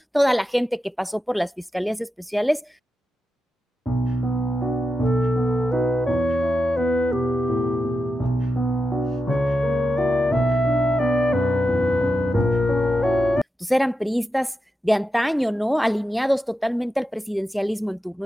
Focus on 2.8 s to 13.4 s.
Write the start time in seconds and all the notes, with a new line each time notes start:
3.86 B1
4.23 B3
4.61 D4 F#4
4.99 B1 A4
5.36 B3
5.71 D#4 F#4 B4
6.06 E2 C#5
6.42 E4
6.77 B3 B4
7.12 B2 G4
7.48 A2
7.84 B2
8.20 B1
8.56 B3
8.91 D4 F#4
9.27 C#2 C#5
9.63 A#3
9.97 E4 F#4 D5
10.31 B1 E5
10.65 D4
10.99 B3 D5
11.32 F#2 B4
11.67 E2
12.01 F#2
12.34 A#1 A#4
12.69 C#4
13.03 E4 F#4 C#5
13.37 B1 D5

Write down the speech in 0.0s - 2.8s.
Toda la gente que pasó por las fiscalías especiales,